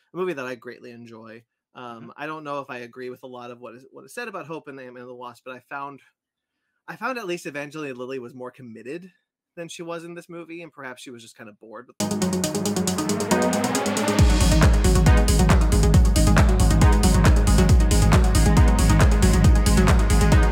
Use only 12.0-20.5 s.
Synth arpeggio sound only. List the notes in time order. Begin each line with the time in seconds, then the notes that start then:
12.11 G#3
12.22 F#3
12.33 F#3
12.44 D#4
12.54 G#3
12.65 G#3
12.76 F#3
12.87 F#3
12.98 D#4
13.09 G#3
13.20 G#3
13.31 F#3
13.42 F#3
13.53 G#3
13.64 B3
13.75 G#4
13.86 G#3
13.97 A3
14.08 G#3
14.19 G#3
14.30 F#3
14.41 F#3
14.52 D#4
14.62 G#3
14.73 G#3
14.84 F#3
14.95 F#3
15.06 D#4
15.17 G#3
15.28 G#3
15.39 F#3
15.50 F#3
15.61 D#4
15.72 G#3
15.83 G#3
15.94 F#3
16.05 F#3
16.16 D#4
16.27 G#3
16.38 G#3
16.49 F#3
16.60 F#3
16.71 D#4
16.82 G#3
16.93 G#3
17.04 F#3
17.14 F#3
17.25 D#4
17.36 G#3
17.47 G#3
17.58 F#3
17.69 F#3
17.80 D#4
17.91 G#3
18.02 G#3
18.13 F#3
18.24 F#3
18.35 D#4
18.46 G#3
18.57 G#3
18.68 F#3
18.79 F#3
18.90 D#4
19.01 G#3
19.12 G#3
19.22 F#3
19.33 F#3
19.44 D#4
19.55 G#3
19.66 G#3
19.77 F#3
19.88 F#3
19.99 D#4
20.10 G#3
20.21 G#3
20.32 F#3
20.43 F#3